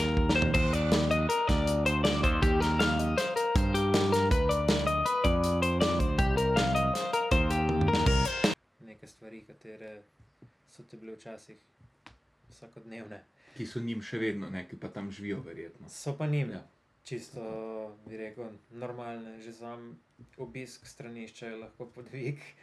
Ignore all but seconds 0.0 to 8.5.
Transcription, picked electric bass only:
Already playing: D#2
0.55 D#2
1.49 D2
2.23 D#2
2.43 D#2
3.55 G2
4.31 D2
5.25 F2
6.00 D2
6.19 C2
7.32 D#2
8.06 C2

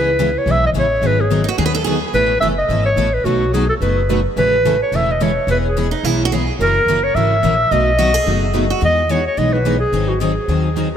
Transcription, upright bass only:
Already playing: C#2
0.46 B1
0.73 A1
1.02 G#1
1.58 D#2
2.13 A1
2.41 F#1
2.69 G#1
2.96 A1
3.24 B1
3.81 F#1
4.36 A1
4.92 E1
5.47 E1
6.03 B1
6.59 F#1
6.86 F#1
7.15 G#1
7.43 A#1
7.71 B1
8.26 F#1
8.82 E2
9.38 B1
9.92 G#1
10.48 D#2

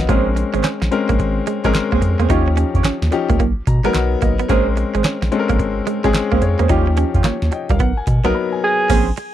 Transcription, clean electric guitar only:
0.09 A#3
0.36 muted clean electric guitar stroke
0.54 G#3
0.64 C#4
0.82 muted clean electric guitar stroke
1.09 A#3
1.20 muted clean electric guitar stroke
1.47 G#3
1.65 G#3
1.92 A#3
2.02 muted clean electric guitar stroke
2.20 A#3
2.30 D#4
2.48 muted clean electric guitar stroke
2.57 C#4
2.85 C#4
3.12 muted clean electric guitar stroke
3.30 A#3
3.40 A#3
3.67 muted clean electric guitar stroke
3.85 G#3
3.95 muted clean electric guitar stroke
4.22 A#3
4.40 B3
4.50 A#3
4.77 muted clean electric guitar stroke
4.95 G#3
5.05 C#4
5.22 muted clean electric guitar stroke
5.50 A#3
5.59 muted clean electric guitar stroke
5.87 G#3
6.04 G#3
6.32 A#3
6.42 muted clean electric guitar stroke
6.59 A#3
6.70 D#4
6.87 muted clean electric guitar stroke
6.98 C#4
7.25 A#3
7.53 muted clean electric guitar stroke
7.71 G3
7.80 B3
8.08 muted clean electric guitar stroke
8.25 B3
8.90 A#3
9.18 muted clean electric guitar stroke

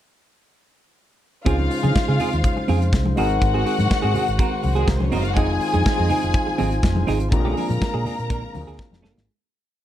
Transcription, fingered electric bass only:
1.47 C#2
1.84 C#3
2.09 C#3
2.33 D#2
2.69 F2
2.93 C2
3.18 G#1
3.42 G#1
3.80 G#2
3.91 muted fingered electric bass stroke
4.04 G#2
4.28 G#1
4.64 C2
4.88 C2
5.13 F#1
5.37 F1
5.75 F2
5.86 muted fingered electric bass stroke
5.99 F2
6.24 F1
6.60 G#1
6.84 F1
7.08 G#1
7.32 A#1
7.70 A#2
7.82 muted fingered electric bass stroke
7.95 A#2
8.19 A#2
8.30 A#1
8.55 D2
8.68 D2
8.92 F1
9.04 F#1
9.17 G#1

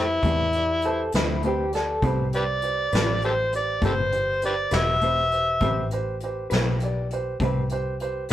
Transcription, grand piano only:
Already playing: G4 B4 C5
0.24 G4 B4 D5
0.55 G4 B4 D5
0.84 G4 B4 C5
1.14 G4 B4 C5
1.44 G4 B4 C5
1.73 G4 B4 D5
2.04 G4 B4 C5
2.34 G4 B4 C5
2.63 G4 B4 C5
2.95 G4 B4 C5
3.24 G4 B4 C5
3.53 G4 B4 C5
3.83 G4 B4 C5
4.12 G4 B4 C5
4.44 G4 B4 C5
4.73 G4 B4 C5
5.02 G4 B4 C5
5.32 G4 B4 C5
5.63 G4 B4 C5
5.92 G4 B4 C5
6.24 G4 B4 C5
6.52 G4 B4 C5
6.82 G4 B4 D5
7.13 G4 B4 C5
7.42 G4 B4 C5
7.71 G4 B4 C5
8.01 G4 B4 C5

